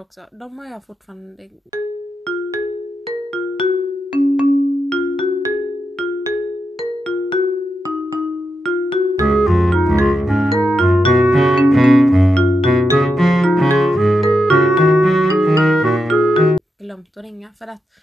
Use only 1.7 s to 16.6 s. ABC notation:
X:1
M:7/8
L:1/16
Q:1/4=113
K:Dbmix
V:1 name="Clarinet"
z12 z2 | z12 z2 | z12 z2 | z12 z2 |
A2 F2 E2 F2 D2 E2 F2 | G6 z8 | A2 F2 E2 F2 A2 A2 G2- | G4 A2 B2 G2 A3 z |]
V:2 name="Marimba"
A4 F2 A4 B2 F2 | G4 D2 D4 F2 G2 | A4 F2 A4 B2 F2 | G4 E2 E4 F2 G2 |
A4 F2 A4 B2 F2 | G4 D2 D4 F2 G2 | A4 F2 A4 B2 F2 | G4 E2 E4 F2 G2 |]
V:3 name="Cello" clef=bass
z12 z2 | z12 z2 | z12 z2 | z12 z2 |
D,, z F,,2 z D,,3 A,,2 z2 G,, z | C, z D,2 z C,3 G,,2 z2 C, z | D, z F,2 z D,3 A,,2 z2 D, z | E, z G,2 z E,3 B,,2 z2 E, z |]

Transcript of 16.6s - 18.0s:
glömt att ringa. För att